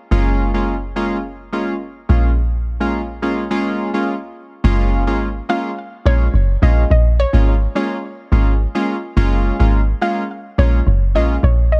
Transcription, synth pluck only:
5.50 6.02 F5 loud
6.06 6.64 C#5 loud
6.63 6.90 D#5 medium
6.91 7.17 D#5 medium
7.20 7.72 C#5 medium
7.76 8.85 C#5 medium
10.02 10.55 F5 loud
10.59 11.17 C#5 loud
11.15 11.44 D#5 loud
11.44 11.70 C#5 medium
11.72 11.80 D#5 medium

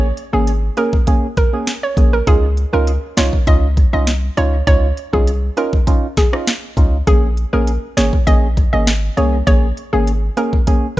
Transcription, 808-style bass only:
0.00 0.12 A#1 loud
0.33 0.70 G#1 medium
1.97 2.22 A#1 loud
2.27 2.65 C#2 loud
2.73 2.98 C#2 medium
3.17 3.30 C2 medium
3.47 3.85 C#2 loud
3.93 4.30 C2 medium
4.37 4.62 C#2 medium
4.67 4.92 C#2 loud
5.14 5.50 C2 medium
6.77 7.02 C#2 medium
7.07 7.45 A#1 loud
7.53 7.78 A#1 medium
7.97 8.11 G#1 medium
8.27 8.65 A#1 loud
8.73 9.10 G#1 medium
9.17 9.42 C2 medium
9.47 9.72 A#1 loud
9.93 10.30 G#1 medium

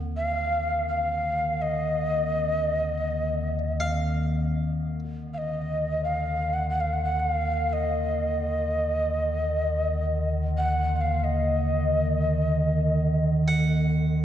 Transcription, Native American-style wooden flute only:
0.17 0.86 F5 medium
0.89 1.63 F5 medium
1.62 3.79 D#5 medium
5.34 5.39 F5 medium
5.38 6.02 D#5 medium
6.04 6.55 F5 medium
6.53 6.70 F#5 medium
6.70 6.82 F#5 medium
6.81 6.95 F5 medium
6.93 7.04 F#5 medium
7.04 7.21 F#5 medium
7.20 7.70 F5 medium
7.70 10.31 D#5 medium
7.70 7.74 F5 medium
10.58 10.96 F#5 medium
10.96 11.02 F#5 medium
11.01 11.19 F5 medium
11.19 11.25 F5 medium
11.24 13.32 D#5 medium

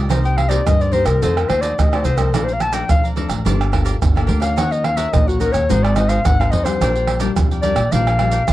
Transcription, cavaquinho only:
0.09 0.23 D#4 medium
0.09 0.23 A#4 medium
0.09 0.23 C5 medium
0.09 0.22 D#5 medium
0.23 0.47 A#4 soft
0.23 0.48 C5 soft
0.23 0.48 D#5 medium
0.49 0.60 D#4 medium
0.49 0.60 A#4 medium
0.49 0.60 C5 medium
0.49 0.60 D#5 medium
0.80 0.91 A#4 soft
0.80 0.92 C5 soft
0.80 0.92 D#5 soft
0.92 1.06 D#4 medium
0.92 1.06 A#4 medium
0.92 1.05 C5 medium
0.92 1.05 D#5 medium
1.06 1.21 A#4 soft
1.06 1.20 C5 soft
1.06 1.20 D#5 soft
1.22 1.47 F4 medium
1.22 1.48 A4 medium
1.22 1.48 C5 medium
1.22 1.49 D#5 medium
1.49 1.61 F4 soft
1.49 1.61 A4 soft
1.49 1.61 C5 medium
1.49 1.61 D#5 medium
1.62 1.72 F4 medium
1.62 1.73 A4 medium
1.62 1.72 C5 medium
1.62 1.73 D#5 medium
1.92 2.03 A4 soft
1.92 2.04 C5 soft
1.92 2.05 D#5 medium
2.04 2.18 F4 medium
2.04 2.18 A4 medium
2.04 2.18 C5 medium
2.04 2.17 D#5 medium
2.18 2.33 A4 soft
2.18 2.32 C5 soft
2.18 2.32 D#5 medium
2.34 2.47 A4 medium
2.34 2.47 D5 medium
2.34 2.47 F5 medium
2.34 2.47 A#5 medium
2.48 2.72 D5 soft
2.48 2.72 F5 soft
2.48 2.73 A#5 soft
2.73 2.83 A4 medium
2.73 2.84 D5 medium
2.73 2.84 F5 medium
2.73 2.84 A#5 medium
3.04 3.15 D5 soft
3.04 3.16 F5 soft
3.04 3.17 A#5 medium
3.16 3.30 A4 medium
3.16 3.29 D5 medium
3.16 3.28 F5 medium
3.16 3.27 A#5 medium
3.29 3.44 D5 soft
3.29 3.43 F5 soft
3.29 3.43 A#5 soft
3.45 3.71 G4 medium
3.45 3.71 A#4 medium
3.45 3.72 D5 medium
3.45 3.72 F5 medium
3.72 3.84 G4 soft
3.72 3.84 A#4 medium
3.72 3.84 D5 soft
3.72 3.84 F5 medium
3.85 3.95 G4 medium
3.85 3.96 A#4 medium
3.85 3.96 D5 medium
3.85 3.96 F5 medium
4.15 4.26 A#4 soft
4.15 4.26 D5 soft
4.15 4.27 F5 medium
4.27 4.41 G4 medium
4.27 4.40 A#4 medium
4.27 4.40 D5 medium
4.27 4.39 F5 medium
4.40 4.55 A#4 soft
4.40 4.55 D5 medium
4.40 4.54 F5 medium
4.56 4.70 D#4 medium
4.56 4.70 A#4 medium
4.56 4.70 C#5 medium
4.56 4.69 F#5 medium
4.71 4.96 A#4 soft
4.71 4.96 C#5 soft
4.71 4.96 F#5 soft
4.97 5.07 D#4 medium
4.97 5.07 A#4 medium
4.97 5.07 C#5 medium
4.97 5.07 F#5 medium
5.28 5.39 A#4 soft
5.28 5.40 C#5 soft
5.28 5.40 F#5 medium
5.40 5.53 D#4 medium
5.40 5.53 A#4 medium
5.40 5.52 C#5 medium
5.40 5.51 F#5 medium
5.52 5.67 A#4 soft
5.52 5.67 C#5 soft
5.52 5.67 F#5 medium
5.69 5.95 D#4 medium
5.69 5.96 G#4 medium
5.69 5.96 C5 medium
5.69 5.97 F#5 medium
5.97 6.08 D#4 medium
5.97 6.08 G#4 soft
5.97 6.09 C5 medium
5.97 6.09 F#5 medium
6.09 6.19 D#4 medium
6.09 6.19 G#4 medium
6.09 6.19 C5 medium
6.09 6.19 F#5 medium
6.40 6.51 G#4 soft
6.40 6.51 C5 medium
6.40 6.52 F#5 medium
6.52 6.65 D#4 medium
6.52 6.65 G#4 medium
6.52 6.64 C5 medium
6.52 6.63 F#5 medium
6.65 6.79 G#4 soft
6.65 6.79 C5 medium
6.65 6.78 F#5 medium
6.81 6.94 D4 medium
6.81 6.94 A#4 medium
6.81 6.94 D5 medium
6.81 6.94 G5 medium
6.96 7.19 A#4 soft
6.96 7.20 D5 soft
6.96 7.20 G5 medium
7.20 7.30 D4 medium
7.20 7.30 A#4 medium
7.20 7.31 D5 medium
7.20 7.31 G5 medium
7.52 7.62 A#4 soft
7.52 7.62 D5 soft
7.52 7.63 G5 soft
7.62 7.76 D4 medium
7.62 7.76 A#4 medium
7.62 7.76 D5 medium
7.62 7.75 G5 medium
7.76 7.91 A#4 soft
7.76 7.90 D5 soft
7.76 7.90 G5 soft
7.93 8.18 D4 medium
7.93 8.19 A#4 medium
7.93 8.19 D5 medium
7.93 8.20 G5 medium
8.19 8.30 D4 medium
8.19 8.31 A#4 soft
8.19 8.31 D5 medium
8.19 8.31 G5 medium
8.32 8.42 D4 medium
8.32 8.42 A#4 medium
8.32 8.42 D5 medium
8.32 8.42 G5 medium

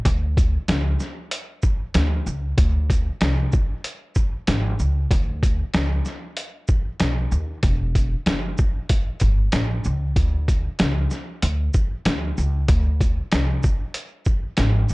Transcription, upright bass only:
0.05 0.55 D2 loud
0.68 0.93 C#2 medium
1.95 2.19 D2 loud
2.27 2.51 C#2 medium
2.58 3.07 D2 loud
3.21 3.45 C2 medium
4.48 4.72 G#1 loud
4.80 5.04 C#2 medium
5.11 5.60 D2 loud
5.74 5.99 C#2 medium
7.00 7.25 B1 medium
7.32 7.56 D#2 medium
7.64 8.13 E1 loud
8.26 8.51 F#1 medium
9.22 9.46 G1 medium
9.53 9.78 A1 medium
9.86 10.10 C#2 medium
10.16 10.65 D2 loud
10.80 11.04 C#2 medium
11.43 11.67 D2 loud
12.06 12.30 D2 loud
12.38 12.62 C#2 medium
12.69 13.18 D2 loud
13.33 13.57 C2 medium
14.59 14.83 G#1 loud

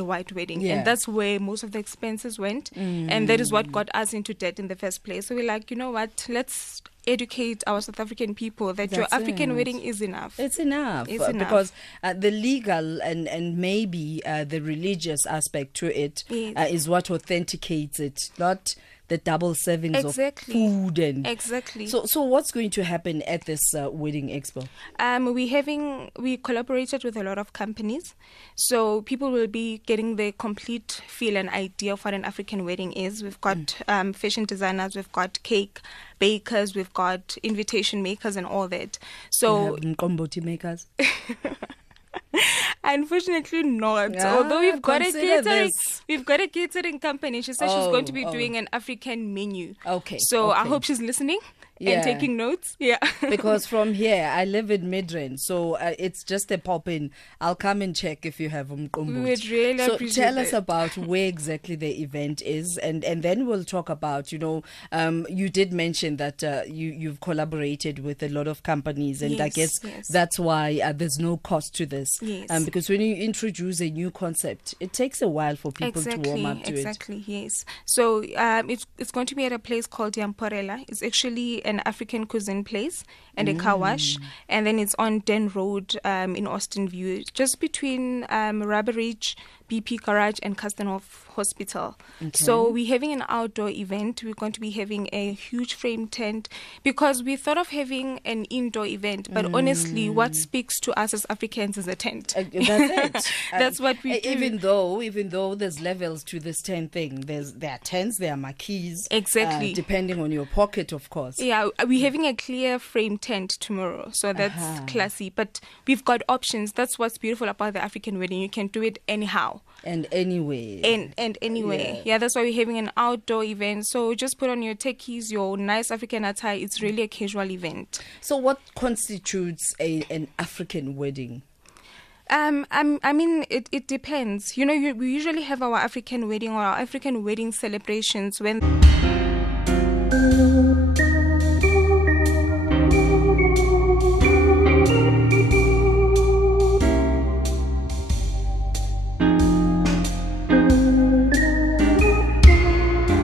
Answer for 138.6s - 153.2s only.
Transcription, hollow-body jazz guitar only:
138.60 139.02 D#3 soft
138.60 139.02 C#4 soft
138.60 139.03 G4 soft
138.60 139.03 C5 soft
139.02 139.42 F#3 soft
139.02 139.43 C4 soft
139.02 139.43 F4 medium
139.67 140.07 F#3 medium
139.67 140.07 C4 medium
139.67 140.08 F4 medium
142.71 143.52 D#3 medium
142.71 143.52 C#4 medium
142.71 143.52 G4 medium
142.71 143.52 C5 medium
144.21 144.61 D3 medium
144.21 144.61 C4 soft
144.21 144.61 F#4 medium
144.21 144.62 B4 medium
144.65 146.03 D#3 medium
144.65 146.04 C#4 medium
144.65 146.04 G4 medium
144.65 146.04 C5 medium
146.81 147.21 A#3 soft
146.81 147.21 C#4 medium
146.81 147.21 E4 medium
149.20 150.01 F3 medium
149.20 150.01 C4 medium
149.20 150.01 D#4 medium
149.20 150.02 G#4 medium
150.49 150.67 F3 medium
150.49 150.68 C4 medium
150.49 150.68 D#4 medium
150.49 150.68 G#4 medium
151.79 151.97 G#3 medium
151.79 151.98 D4 medium
151.79 151.98 G4 medium
153.09 153.23 G#3 medium
153.09 153.23 D4 medium
153.09 153.23 G4 medium

